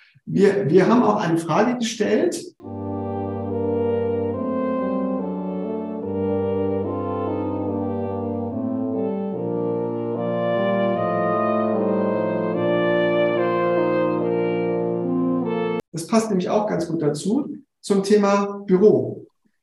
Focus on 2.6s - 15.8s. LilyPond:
<<
  \new Staff \with { instrumentName = "French horn" } { \time 4/4 \key g \minor \tempo 4 = 72 g'4 bes'4 c''4 a'4 | bes'4 a'4 g'4 r8 a'8 | bes'4 d''4 ees''4 c''4 | d''4 c''4 bes'4 r8 a'8 | }
  \new Staff \with { instrumentName = "French horn" } { \time 4/4 \key g \minor d'4 d'4 c'4 d'4 | d'4 f'8 ees'8 d'4 c'8 r8 | d'4 f'2 ees'4 | d'4 f'8 ees'8 d'4 c'8 bes8 | }
  \new Staff \with { instrumentName = "French horn" } { \clef bass \time 4/4 \key g \minor bes2 a8 g8 fis8 a8 | g4 c'4 bes8 bes8 a8 g8 | f8 r8 f8 g8 f8 a8 g8 f8~ | f4 f2. | }
  \new Staff \with { instrumentName = "French horn" } { \clef bass \time 4/4 \key g \minor g,2 fis,2 | g,2. a,8 r8 | bes,2 a,2 | bes,2.~ bes,8 r8 | }
>>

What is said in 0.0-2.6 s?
Wir, wir haben auch eine Frage gestellt,